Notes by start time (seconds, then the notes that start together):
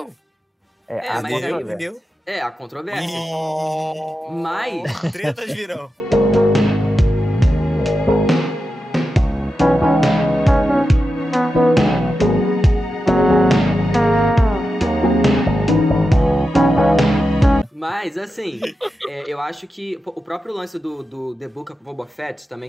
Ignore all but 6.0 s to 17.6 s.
Already playing: C3 G#3 A#3 F#4
6.11 F#1 G#3 C4 F#4 A#4, closed hi-hat
6.32 G#1 G#3 C4 F#4 A#4, closed hi-hat
6.55 snare, closed hi-hat
6.98 G#4, kick, closed hi-hat
7.42 D#2, kick, closed hi-hat
7.86 G#1, closed hi-hat
8.07 G#1 G#3 C4 F#4 A#4
8.29 snare
8.94 snare
9.16 C#2 E3 B3 D#4 C#5, kick, closed hi-hat
9.59 B1 E3 C#4 D#4 B4, closed hi-hat
9.80 C#2 E3 C#4 D#4 B4
10.03 snare, closed hi-hat
10.46 C#4, kick, closed hi-hat
10.68 C#4
10.90 kick, closed hi-hat
11.33 B3, closed hi-hat
11.54 E3 B3 C#4 D#4 B4, muted slap bass stroke
11.77 B1, snare, closed hi-hat
12.20 G#1 F#3 A#3 C4 D#4 G#4 F#5 A#5, closed hi-hat
12.64 kick, closed hi-hat
13.07 F#1 F#3 A#3 C4 G#4, closed hi-hat
13.28 G#1 F#3 A#3 C4 G#4
13.51 snare, closed hi-hat
13.94 A#3, closed hi-hat
14.38 kick, closed hi-hat
14.81 D#2, closed hi-hat
15.03 F#3 A#3 C4 G#4
15.25 snare, closed hi-hat
15.46 G#1
15.67 E3 C#4 D#4 B4, closed hi-hat
15.90 G#1
16.12 C#2 E3 C#5 D#5 B5, kick, closed hi-hat
16.55 B1 E3 C#4 D#4 B4, closed hi-hat
16.76 C#2 E3 C#4 D#4 B4
16.99 snare, closed hi-hat
17.42 C#4, kick, closed hi-hat